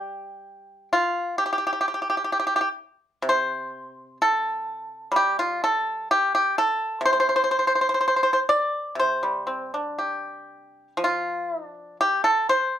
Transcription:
0.00 2.30 G3 soft
0.00 0.88 G4 medium
0.93 1.35 F4 medium
1.38 1.45 G4 medium
1.46 1.51 G4 soft
1.53 1.57 G4 soft
1.58 1.66 G4 soft
1.67 1.72 G4 soft
1.73 1.80 G4 soft
1.81 1.87 G4 soft
1.88 1.93 G4 soft
1.94 2.01 G4 soft
2.02 2.09 G4 soft
2.10 2.16 G4 soft
2.24 2.31 G4 soft
2.32 2.38 G4 soft
2.40 2.46 G4 soft
2.47 2.54 G4 soft
2.56 2.60 G4 soft
2.61 2.68 G4 soft
3.22 6.08 C3 soft
3.29 4.17 C5 medium
4.22 5.11 A4 medium
5.12 7.99 G3 soft
5.16 5.37 G4 medium
5.39 5.61 F4 medium
5.64 6.08 A4 medium
6.11 6.33 G4 medium
6.35 6.56 G4 medium
6.58 7.02 A4 medium
7.01 8.94 C3 soft
7.05 7.11 C5 medium
7.13 7.19 C5 soft
7.20 7.26 C5 medium
7.29 7.35 C5 soft
7.36 7.42 C5 medium
7.44 7.49 C5 soft
7.51 7.57 C5 medium
7.59 7.64 C5 soft
7.67 7.72 C5 soft
7.75 7.80 C5 soft
7.81 7.87 C5 soft
7.89 7.93 C5 soft
7.94 7.99 C5 soft
8.01 8.07 C5 soft
8.08 8.15 C5 medium
8.16 8.22 C5 soft
8.23 8.30 C5 medium
8.33 8.39 C5 soft
8.49 8.95 D5 medium
8.95 11.97 C3 soft
8.99 9.98 C5 medium
9.23 10.97 G3 soft
9.47 9.73 C4 soft
9.74 11.66 D4 soft
9.98 11.04 G4 soft
10.97 12.80 F3 soft
11.04 11.66 F4 medium
11.66 11.96 D4 medium
12.01 12.23 G4 medium
12.24 12.47 A4 medium
12.49 12.80 C5 medium

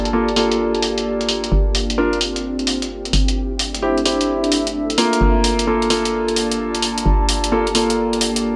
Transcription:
0.00 1.50 G1 medium
0.00 0.11 A#3 medium
0.00 3.09 A#3 medium
0.00 1.48 D4 medium
0.00 0.11 F4 medium
0.00 1.48 F4 medium
0.00 3.99 G4 medium
0.00 0.11 A4 medium
0.00 1.48 A4 medium
0.00 3.99 D5 medium
0.00 2.18 A5 medium
0.05 closed hi-hat medium
0.13 0.27 A#3 medium
0.13 0.27 F4 medium
0.13 0.27 A4 medium
0.28 closed hi-hat soft
0.36 1.51 A#3 medium
0.36 1.51 F4 medium
0.36 1.51 A4 medium
0.36 open hi-hat loud
0.52 closed hi-hat medium
0.75 closed hi-hat soft
0.82 open hi-hat medium
0.98 closed hi-hat medium
1.21 closed hi-hat soft
1.29 open hi-hat medium
1.44 closed hi-hat medium
1.52 3.12 G1 medium
1.52 3.99 C4 medium
1.52 3.12 D4 medium
1.52 3.12 F4 medium
1.52 5.17 G4 medium
1.75 open hi-hat medium
1.90 closed hi-hat medium
1.98 2.17 D4 medium
1.98 2.17 F4 medium
1.98 2.17 A#4 medium
2.13 closed hi-hat soft
2.21 open hi-hat medium
2.36 closed hi-hat medium
2.59 closed hi-hat soft
2.67 open hi-hat medium
2.82 closed hi-hat medium
3.05 closed hi-hat soft
3.13 4.96 G1 medium
3.13 5.19 A3 medium
3.13 5.19 C4 medium
3.13 5.83 D4 medium
3.13 5.19 E4 medium
3.13 open hi-hat medium
3.28 closed hi-hat medium
3.46 6.37 E5 medium
3.59 open hi-hat medium
3.66 6.72 A4 medium
3.75 closed hi-hat medium
3.82 3.96 C4 medium
3.82 3.96 E4 medium
3.82 3.96 G4 medium
3.98 closed hi-hat soft
4.05 4.64 C4 medium
4.05 4.64 E4 medium
4.05 4.64 G4 medium
4.05 open hi-hat medium
4.21 closed hi-hat medium
4.44 closed hi-hat soft
4.52 open hi-hat medium
4.67 closed hi-hat medium
4.90 closed hi-hat soft
4.98 5.65 A#3 medium
4.98 5.65 F4 medium
4.98 5.65 A#4 medium
4.98 open hi-hat medium
5.13 closed hi-hat medium
5.21 7.04 G1 medium
5.21 8.55 A#3 medium
5.21 8.55 D4 medium
5.21 8.55 F4 medium
5.21 8.55 G4 medium
5.21 8.55 A5 medium
5.31 8.55 D5 medium
5.44 open hi-hat medium
5.59 closed hi-hat medium
5.67 5.86 A#3 medium
5.67 5.86 F4 medium
5.67 5.86 A4 medium
5.73 8.55 A5 medium
5.82 closed hi-hat soft
5.90 7.50 A#3 medium
5.90 7.50 F4 medium
5.90 7.50 A4 medium
5.90 open hi-hat medium
6.05 closed hi-hat medium
6.28 closed hi-hat soft
6.36 open hi-hat medium
6.51 closed hi-hat medium
6.75 closed hi-hat soft
6.82 open hi-hat medium
6.98 closed hi-hat medium
7.06 8.55 G1 medium
7.29 open hi-hat medium
7.44 closed hi-hat medium
7.52 7.66 A#3 medium
7.52 7.66 F4 medium
7.52 7.66 A4 medium
7.67 closed hi-hat soft
7.75 8.55 A#3 medium
7.75 8.55 F4 medium
7.75 8.55 A4 medium
7.75 open hi-hat medium
7.90 closed hi-hat medium
8.13 closed hi-hat soft
8.21 open hi-hat medium
8.36 closed hi-hat medium

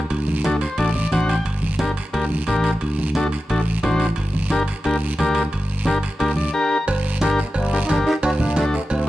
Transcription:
0.10 0.65 D2 loud
0.10 high conga soft
0.10 high timbale medium
0.10 long guiro medium
0.28 high conga medium
0.44 0.57 D4 medium
0.44 0.57 F#4 medium
0.44 0.57 A4 medium
0.44 high conga medium
0.44 high timbale medium
0.44 short guiro medium
0.61 0.77 C5 medium
0.61 high timbale medium
0.61 short guiro medium
0.78 1.05 A1 medium
0.78 0.90 D4 medium
0.78 0.91 F#4 medium
0.78 0.91 A4 medium
0.78 0.94 D5 medium
0.78 high conga soft
0.78 high timbale medium
0.78 long guiro medium
0.95 1.11 D5 medium
0.95 high conga medium
1.12 1.39 A1 medium
1.12 1.36 D4 medium
1.12 1.36 F#4 medium
1.12 1.36 C5 medium
1.12 1.28 F#5 medium
1.12 high conga medium
1.12 high timbale medium
1.12 short guiro medium
1.29 1.45 G5 medium
1.29 high timbale medium
1.29 short guiro medium
1.45 2.00 G1 medium
1.45 high conga soft
1.45 high timbale medium
1.45 long guiro medium
1.62 high conga medium
1.79 1.92 D4 medium
1.79 1.92 G4 medium
1.79 1.92 A#4 medium
1.79 high conga loud
1.79 high timbale medium
1.79 short guiro medium
1.97 high timbale medium
1.97 short guiro medium
2.13 2.41 D2 medium
2.13 2.25 D4 medium
2.13 2.25 G4 medium
2.13 2.25 A#4 medium
2.13 high conga soft
2.13 high timbale medium
2.13 long guiro medium
2.30 high conga medium
2.47 2.75 A1 medium
2.47 2.71 D4 medium
2.47 2.71 G4 medium
2.47 2.71 A#4 medium
2.47 high conga medium
2.47 high timbale medium
2.47 short guiro medium
2.64 high timbale medium
2.64 short guiro medium
2.81 3.36 D2 medium
2.81 high conga soft
2.81 high timbale medium
2.81 long guiro medium
2.99 high conga medium
3.15 3.28 D4 medium
3.15 3.28 F#4 medium
3.15 3.28 A4 medium
3.15 high conga medium
3.15 high timbale medium
3.15 short guiro medium
3.32 high timbale medium
3.32 short guiro medium
3.49 3.77 A1 medium
3.49 3.61 D4 medium
3.49 3.62 F#4 medium
3.49 3.62 A4 medium
3.49 high conga soft
3.49 high timbale medium
3.49 long guiro medium
3.83 4.11 A1 medium
3.83 4.07 D4 medium
3.83 4.07 F#4 medium
3.83 4.07 C5 loud
3.83 high conga medium
3.83 high timbale medium
3.83 low timbale medium
3.83 short guiro medium
4.00 high timbale medium
4.00 short guiro medium
4.16 4.72 G1 loud
4.16 high conga soft
4.16 high timbale medium
4.16 long guiro medium
4.34 high conga medium
4.50 4.63 D4 medium
4.50 4.63 G4 medium
4.50 4.63 A#4 loud
4.50 high conga medium
4.50 high timbale medium
4.50 short guiro medium
4.68 high timbale medium
4.68 short guiro medium
4.84 5.12 D2 medium
4.84 4.97 D4 medium
4.84 4.97 G4 medium
4.84 4.97 A#4 medium
4.84 high conga soft
4.84 high timbale medium
4.84 long guiro medium
5.19 5.46 D2 medium
5.19 5.43 D4 medium
5.19 5.43 G4 medium
5.19 5.43 A#4 loud
5.19 high conga medium
5.19 high timbale medium
5.19 short guiro medium
5.35 high timbale medium
5.35 short guiro medium
5.52 6.07 G1 medium
5.52 high conga soft
5.52 high timbale medium
5.52 long guiro medium
5.85 5.98 D4 medium
5.85 5.99 G4 medium
5.85 5.99 A#4 medium
5.85 high conga medium
5.85 high timbale medium
5.85 short guiro medium
6.03 high timbale medium
6.03 short guiro medium
6.19 6.48 D2 medium
6.19 6.32 D4 medium
6.19 6.32 G4 medium
6.19 6.32 A#4 medium
6.19 high conga soft
6.19 high timbale medium
6.19 long guiro medium
6.36 6.53 D5 medium
6.36 high conga medium
6.53 6.77 D4 medium
6.53 6.78 G4 medium
6.53 6.78 A#4 medium
6.53 6.85 A#5 medium
6.87 7.42 G1 loud
6.87 cowbell loud
6.87 high conga soft
6.87 long guiro medium
7.21 7.40 D4 medium
7.21 7.40 G4 medium
7.21 7.40 A#4 medium
7.21 cowbell medium
7.21 high conga loud
7.21 short guiro medium
7.39 7.48 G3 medium
7.39 7.48 A#3 medium
7.39 short guiro medium
7.54 7.83 G1 loud
7.54 7.84 G3 medium
7.54 7.87 A#3 medium
7.54 cowbell medium
7.54 high conga soft
7.54 long guiro medium
7.73 7.79 D4 medium
7.73 7.79 G4 medium
7.73 7.79 A#4 medium
7.85 7.89 D#4 medium
7.89 8.03 G1 medium
7.89 7.98 A#3 medium
7.89 8.13 D4 medium
7.89 7.98 D4 medium
7.89 8.14 G4 medium
7.89 8.14 A#4 medium
7.89 cowbell medium
7.89 high conga medium
7.89 short guiro medium
8.06 8.14 D#4 medium
8.06 8.15 G4 loud
8.06 short guiro medium
8.23 8.78 D2 loud
8.23 8.31 D4 medium
8.23 8.31 F#4 loud
8.23 cowbell loud
8.23 high conga soft
8.23 long guiro medium
8.39 8.55 A#3 medium
8.39 8.56 D4 medium
8.39 high conga medium
8.39 low conga medium
8.56 8.64 A3 medium
8.56 8.65 D4 loud
8.56 8.75 D4 medium
8.56 8.75 F#4 medium
8.56 8.76 A4 medium
8.56 cowbell medium
8.56 high conga loud
8.56 short guiro medium
8.73 8.81 A3 medium
8.73 8.82 C4 medium
8.73 short guiro medium
8.90 9.08 D2 loud
8.90 9.08 A3 medium
8.90 9.08 C4 medium
8.90 cowbell medium
8.90 high conga soft
8.90 long guiro medium

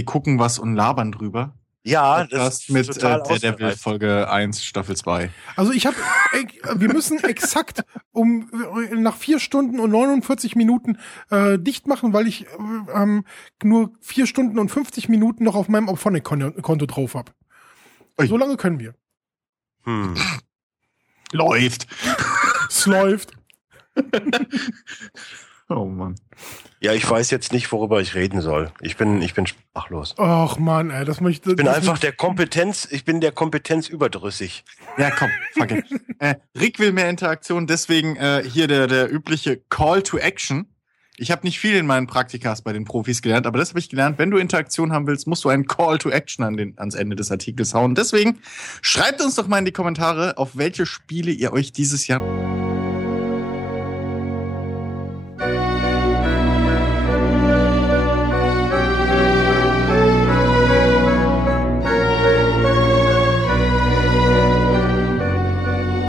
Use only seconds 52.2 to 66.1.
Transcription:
52.20 55.16 F#1 medium
52.20 55.16 F#1 soft
52.20 55.17 F#2 medium
52.20 54.99 F#3 soft
52.20 55.04 A#3 medium
52.20 55.20 A#3 soft
52.20 55.16 C#4 medium
52.20 55.05 F#4 medium
52.20 55.21 A#4 soft
52.20 55.04 C#5 medium
52.20 55.17 C#5 medium
52.20 54.94 F#5 medium
52.20 54.98 F#5 medium
55.39 58.66 B1 medium
55.39 58.67 B2 loud
55.39 57.03 F#3 medium
55.39 55.58 B3 medium
55.39 57.03 D4 medium
55.39 56.20 F#4 loud
55.39 56.20 F#4 medium
55.39 56.20 F#4 loud
55.39 56.21 F#4 medium
55.39 55.56 D5 medium
55.39 56.21 F#5 loud
55.39 55.49 F#6 medium
55.82 55.99 B3 medium
55.82 55.98 D5 medium
55.82 55.92 F#6 medium
56.23 56.41 B3 medium
56.23 57.07 E4 loud
56.23 57.09 E4 medium
56.23 57.07 E4 medium
56.23 56.39 D5 medium
56.23 57.06 E5 loud
56.23 56.34 F#6 medium
56.65 56.82 B3 medium
56.65 56.81 D5 medium
56.65 56.77 F#6 medium
57.06 58.67 F#3 medium
57.06 57.24 B3 medium
57.06 58.30 D4 loud
57.06 58.31 D4 medium
57.06 58.68 D4 loud
57.06 57.22 D5 medium
57.06 58.31 D5 loud
57.06 57.17 F#6 medium
57.49 57.65 B3 medium
57.49 57.65 D5 medium
57.49 57.59 F#6 medium
57.89 58.07 B3 medium
57.89 58.05 D5 medium
57.89 58.00 F#6 medium
58.30 58.49 B3 medium
58.30 58.73 F#4 loud
58.30 58.70 F#4 loud
58.30 58.71 F#4 loud
58.30 58.46 D5 medium
58.30 58.71 F#5 loud
58.30 58.40 F#6 medium
58.70 61.80 B1 medium
58.70 61.80 B1 loud
58.70 61.81 B2 loud
58.70 60.26 E3 loud
58.70 60.25 C#4 loud
58.70 58.88 C#4 medium
58.70 59.89 G4 loud
58.70 59.87 G4 loud
58.70 59.89 G4 loud
58.70 59.92 G4 loud
58.70 58.86 C#5 medium
58.70 59.88 G5 loud
58.70 58.80 E6 medium
59.10 59.27 C#4 medium
59.10 59.26 C#5 medium
59.10 59.19 E6 medium
59.49 59.68 C#4 medium
59.49 59.66 C#5 medium
59.49 59.58 E6 medium
59.89 60.07 C#4 medium
59.89 60.28 A4 loud
59.89 60.31 A4 loud
59.89 60.05 C#5 medium
59.89 60.29 A5 loud
59.89 59.98 E6 medium
60.27 61.82 E3 loud
60.27 61.82 C#4 loud
60.27 60.46 C#4 medium
60.27 61.44 B4 loud
60.27 61.46 B4 loud
60.27 60.44 C#5 medium
60.27 61.46 B5 loud
60.27 60.36 E6 medium
60.67 60.86 C#4 medium
60.67 60.84 C#5 medium
60.67 60.76 E6 medium
61.07 61.25 C#4 medium
61.07 61.23 C#5 medium
61.07 61.16 E6 medium
61.46 61.63 C#4 medium
61.46 61.62 C#5 medium
61.46 61.55 E6 medium
61.83 63.29 A#1 loud
61.83 63.43 A#1 loud
61.83 63.43 A#2 loud
61.83 62.60 F#3 loud
61.83 62.00 C#4 loud
61.83 62.60 C#4 loud
61.83 62.60 A#4 loud
61.83 62.61 A#4 loud
61.83 62.02 C#5 loud
61.83 62.59 A#5 loud
61.83 61.94 F#6 medium
62.23 62.40 C#4 medium
62.23 62.42 C#5 medium
62.23 62.32 F#6 medium
62.63 63.29 F#3 loud
62.63 62.80 C#4 medium
62.63 63.29 C#4 loud
62.63 63.49 C#5 loud
62.63 63.47 C#5 loud
62.63 62.82 C#5 medium
62.63 63.46 C#6 loud
62.63 62.73 F#6 medium
63.06 63.22 C#4 medium
63.06 63.24 C#5 medium
63.06 63.16 F#6 medium
63.46 65.19 B1 medium
63.46 65.15 B1 medium
63.46 65.15 B2 loud
63.46 65.15 F#3 loud
63.46 63.64 B3 medium
63.46 65.16 D4 loud
63.46 64.73 B4 loud
63.46 64.74 B4 loud
63.46 64.72 B4 loud
63.46 63.65 D5 medium
63.46 64.73 B5 loud
63.46 63.57 F#6 medium
63.88 64.04 B3 medium
63.88 64.06 D5 medium
63.88 63.99 F#6 medium
64.30 64.46 B3 medium
64.30 64.48 D5 medium
64.30 64.42 F#6 medium
64.73 64.89 B3 medium
64.73 65.18 G4 medium
64.73 65.21 G4 medium
64.73 64.89 D5 medium
64.73 65.18 G5 loud
64.73 64.85 F#6 medium
65.17 66.08 F#1 medium
65.17 66.02 F#2 medium
65.17 66.08 B3 medium
65.17 65.36 B3 medium
65.17 66.08 D4 medium
65.17 66.08 F#4 medium
65.17 65.36 D5 medium
65.17 66.08 F#5 loud
65.17 65.30 F#6 medium
65.65 65.82 B3 medium
65.65 65.82 D5 medium
65.65 65.75 F#6 medium

